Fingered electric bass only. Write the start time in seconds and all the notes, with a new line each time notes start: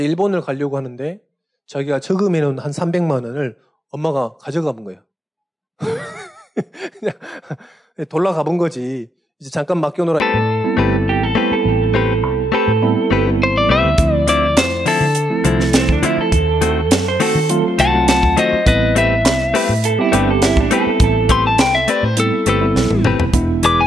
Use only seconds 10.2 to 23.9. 10.34 A2
10.77 G1
11.22 A1
11.51 muted fingered electric bass stroke
11.65 A1
12.23 C2
12.68 A2
13.11 G1
13.55 A1
13.69 C2
13.84 D2
13.98 D2
14.57 F2
15.01 D3
15.44 C2
15.89 D2
16.18 muted fingered electric bass stroke
16.32 D#2
16.90 F#2
17.35 D#3
17.79 C2
18.23 D#2
18.53 muted fingered electric bass stroke
18.66 A1
19.24 C2
19.69 A2
20.13 G1
20.57 A1
20.87 muted fingered electric bass stroke
21.00 A1
21.59 C2
22.03 A2
22.46 G1
22.75 B1
22.91 A1
23.04 G1
23.20 E1
23.33 E1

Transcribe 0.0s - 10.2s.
일본을 가려고 하는데, 자기가 저금해놓은 한 300만 원을 엄마가 가져가 본 거예요. 그냥 돌라 가본 거지. 이제 잠깐 맡겨놓으라